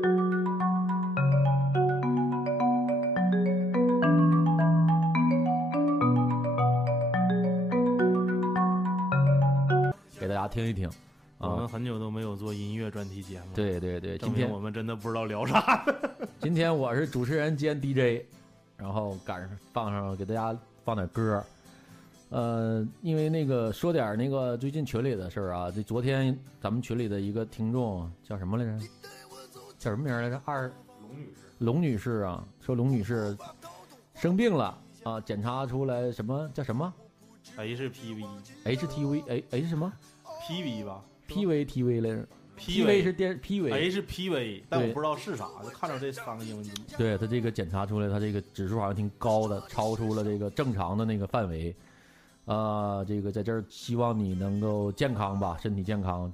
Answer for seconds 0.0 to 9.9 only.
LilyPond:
<<
  \new Staff \with { instrumentName = "Marimba" } { \time 7/8 \tempo 4 = 106 << { r16 d'''16 fis'''8 cis'''8. b''8. gis''8 fis''16 fis'''16~ | fis'''16 gis''16 b''8 fis''8. d''8. cis''8 b'16 b''16~ | b''16 cis'''16 d'''8 b''8. gis''8. fis''8 d''16 d'''16~ | d'''16 gis''16 b''8 fis''8. d''8. cis''8 b'16 b''16~ |
b''16 d'''16 fis'''8 cis'''8. b''8. gis''8 fis''16 fis'''16 | } \\ { fis'8 r16 b''8 r16 b''8 r16 d''8 r16 fis'8 | b8 r16 d''8 r16 d''8 r16 gis'8 r16 b8 | d'8 r16 gis''8 r16 gis''8 r16 cis''8 r16 d'8 | b8 r16 d''8 r16 d''8 r16 gis'8 r16 b8 |
fis'8 r16 b''8 r16 b''8 r16 d''8 r16 fis'8 | } >> }
  \new Staff \with { instrumentName = "Marimba" } { \clef bass \time 7/8 fis4 fis4 cis8 r4 | r4 b4 fis8 r4 | e4 e4 b8 r4 | b,4 b,4 fis8 r4 |
fis4 fis4 cis8 r4 | }
>>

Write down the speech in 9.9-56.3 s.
给大家听一听。我们很久都没有做音乐专题节目，对对对，今天我们真的不知道聊啥。今天我是主持人兼 DJ，然后赶上放上给大家放点歌。呃，因为那个说点那个最近群里的事儿啊，这昨天咱们群里的一个听众叫什么来着？叫什么名来着？二龙女士。龙女士啊，说龙女士生病了啊，检查出来什么叫什么？HPV，HTV，哎哎什么？PV 吧。P V T V 来着，P V 是电 P V H P V，但我不知道是啥，就看着这三个英文字母。对他这个检查出来，他这个指数好像挺高的，超出了这个正常的那个范围。啊，这个在这儿希望你能够健康吧，身体健康。